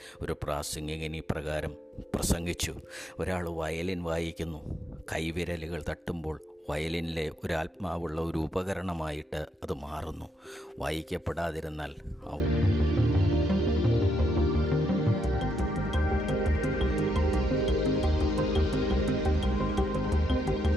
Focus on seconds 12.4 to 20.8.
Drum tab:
HH |----------------|xxxxx-xxx-xxx-xx|xxxxx-xxx-xxx-xx|
CL |----------------|-x--x-x--x-x--x-|x--x-x--x-x--x-x|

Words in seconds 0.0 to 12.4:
ഒരു പ്രാസംഗികൻ ഈ പ്രകാരം പ്രസംഗിച്ചു. ഒരാൾ വയലിൻ വായിക്കുന്നു. കൈവിരലുകൾ തട്ടുമ്പോൾ വയലിനിലെ ഒരു ആത്മാവുള്ള ഒരു ഉപകരണമായിട്ട് അത് മാറുന്നു. വായിക്കപ്പെടാതിരുന്നാൽ ആ